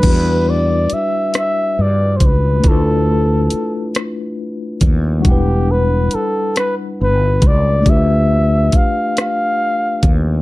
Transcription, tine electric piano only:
X:1
M:6/8
L:1/8
Q:3/8=46
K:Em
V:1 name="Tine electric piano"
[G,DEFB]6 | [A,DE=FB]6 | [G,DEBf]6 | [A,D=FGB]6 |]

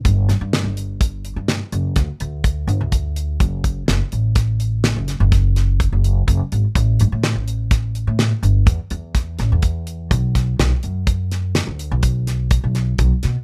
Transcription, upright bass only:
X:1
M:7/4
L:1/16
Q:1/4=125
K:Bm
V:1 name="Upright bass" clef=bass
G,,,2 G,, G,,2 G,,,6 G,,2 z F,,,2 D,, z D,,4 G,,, D,,4- D,, | F,,,4 F,,, z A,,,6- A,,, F,,,2 F,,,6 F,,,3 F,,, z ^G,,, z | A,,,2 A,, A,,2 A,,,6 A,,2 z G,,,2 E,, z E,,4 A,,, E,,4- E,, | B,,,4 B,,, z F,,6- F,, D,,2 B,,,6 B,,,3 B,,, z B,, z |]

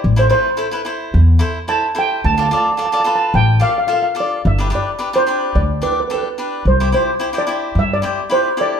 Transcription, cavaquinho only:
X:1
M:4/4
L:1/16
Q:"Swing 16ths" 1/4=109
K:C
V:1 name="Cavaquinho"
z [EAc] [EAB] z [EAc] [EAB] [EAc]2 z2 [EAc] z [EAc] z [EAc]2 | z [FAd] [FAd] z [FAd] [FAd] [FAB]2 z2 [FAd] z [FAe] z [FAd]2 | z [DGB] [DGB] z [DGB] [DGB] [DGB]2 z2 [DGd] z [DGA] z [DGB]2 | z [EGc] [EGc] z [EGc] [EGc] [EGc]2 z2 [EGc] z [EGB] z [EGA]2 |]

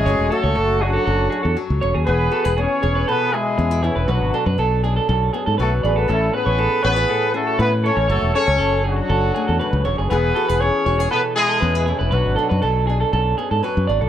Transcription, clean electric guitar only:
X:1
M:4/4
L:1/16
Q:1/4=119
K:Emix
V:1 name="Clean electric guitar"
c2 A c A2 G A A2 G A z2 c G | G2 A B G2 c B A2 G z3 G B | B2 A B A2 G A A2 G A B2 d A | A2 B c A2 c B A2 G A B2 A c |
c2 A c A2 G z A2 G A B2 c G | G2 A B G2 c G A2 G A B2 G B | B2 A B A2 G A A2 G A B2 d A |]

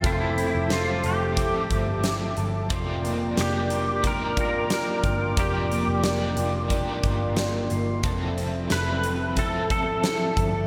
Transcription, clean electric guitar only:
X:1
M:4/4
L:1/8
Q:1/4=90
K:F
V:1 name="Clean electric guitar"
[F,,CA] C2 A E A E A | [F,,F] B, D F D F D F | [F,,F] B, D F D F D F | [F,,A] C E A E A E A |]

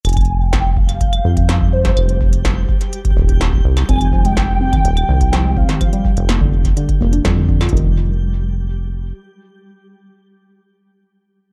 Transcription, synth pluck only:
X:1
M:4/4
L:1/16
Q:1/4=125
K:Fdor
V:1 name="Synth pluck" clef=bass
z16 | z16 | C E, F, A, z2 C E, z2 E, z F, A, C E, | F, G, z2 B, D, z2 D, z B, D G, D, D, F |
E,2 z12 z2 | z16 |]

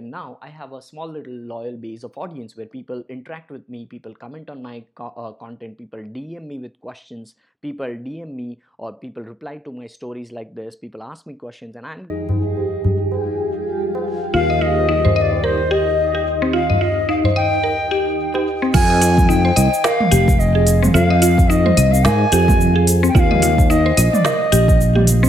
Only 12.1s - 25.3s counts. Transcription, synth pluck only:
X:1
M:4/4
L:1/16
Q:"Swing 16ths" 1/4=109
K:Fm
V:1 name="Synth pluck"
z16 | F e F z E c e2 B z G z2 G2 C | F e F z E c e2 B z G z2 G2 C | F e F z E c e2 B z G z2 A2 C |
F e F z E c e2 B z G z2 A2 C | F e F z E c e2 B z G z2 G2 C |]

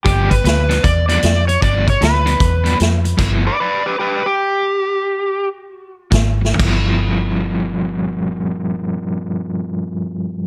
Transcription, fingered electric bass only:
X:1
M:4/4
L:1/8
Q:"Swing" 1/4=144
K:Gmix
V:1 name="Fingered electric bass" clef=bass
G,,,2 D,,2 E,,2 F,,2 | G,,,2 D,,2 E,,2 F,,2 | G,,,2 z6 | z6 _A,,,2 |
G,,,8- | G,,,8 |]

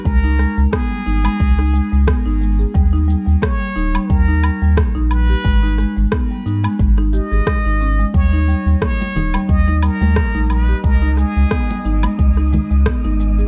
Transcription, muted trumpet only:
X:1
M:4/4
L:1/8
Q:"Swing 16ths" 1/4=89
K:D#phr
V:1 name="Muted trumpet"
A2 G4- G z | z2 c2 A2 z B- | B2 z3 d3 | c2 c2 d A2 B |
A G3 z4 |]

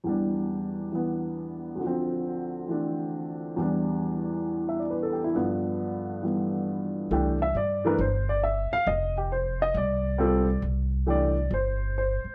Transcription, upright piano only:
X:1
M:4/4
L:1/16
Q:"Swing" 1/4=136
K:C
V:1 name="Upright piano"
z16 | z16 | z8 z2 e d B A G E | z16 |
z2 e2 d2 B2 c2 d2 e2 f2 | _e2 G2 c2 e2 d8 | z4 d4 c4 c4 |]
V:2 name="Upright piano" clef=bass
[E,,E,G,D]8 [E,B,]8 | [D,,D,F,C]8 [E,A,D]8 | [E,,E,G,D]16 | [G,,D,F,B,]8 [E,G,B,]8 |
[E,A,DG]2 z4 [E,A,D_B]2 z8 | z12 [G,CFA]2 z2 | z4 [E,A,DG]2 z8 z2 |]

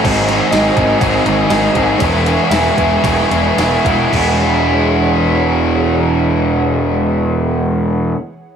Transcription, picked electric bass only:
X:1
M:4/4
L:1/8
Q:1/4=107
K:E
V:1 name="Picked electric bass" clef=bass
G,,,2 G,,, G,,, G,,, G,,, G,,, G,,, | E,,,2 E,,, E,,, E,,, E,,, E,,, E,,, | E,,,8- | E,,,8 |]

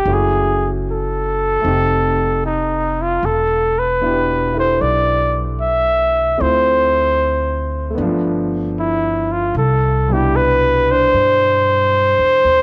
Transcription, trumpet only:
X:1
M:4/4
L:1/8
Q:"Swing" 1/4=76
K:C
V:1 name="Trumpet"
_A z =A4 _E F | A B2 c d z e2 | c4 z2 E F | A G B c4- c |]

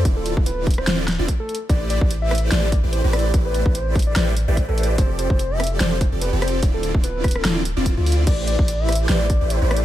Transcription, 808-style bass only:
X:1
M:4/4
L:1/16
Q:"Swing 16ths" 1/4=146
K:Am
V:1 name="808-style bass" clef=bass
D,,,3 D,,,4- D,,, D,,,3 D,,, z4 | A,,,3 A,,,4- A,,, A,,,3 A,,,2 A,,,3 | A,,,3 A,,,4- A,,, A,,,3 A,,,2 A,,,3 | F,,,3 F,,,4- F,,, F,,,3 F,,,2 F,,,3 |
D,,,3 D,,,4- D,,, D,,,3 D,,,2 D,,3 | A,,,3 A,,,4- A,,, A,,,3 A,,,2 A,,,3 |]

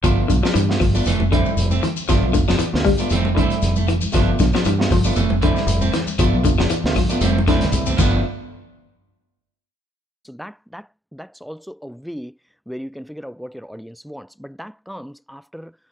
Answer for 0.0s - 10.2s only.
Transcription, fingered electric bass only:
X:1
M:4/4
L:1/16
Q:"Swing 16ths" 1/4=117
K:Gmix
V:1 name="Fingered electric bass" clef=bass
G,,,2 B,,, z G,,2 G,,,2 F,,, F,,,2 z F,,,2 z2 | G,,, B,,, F,,, F,,, z D,,2 z F,,,3 z F,,,4 | G,,,2 B,,, z G,,2 G,,,2 F,,, F,,,2 z F,,,2 z2 | G,,, B,,, F,,, F,,, z D,,2 z F,,,3 z C,,2 G,,,2 |
z16 |]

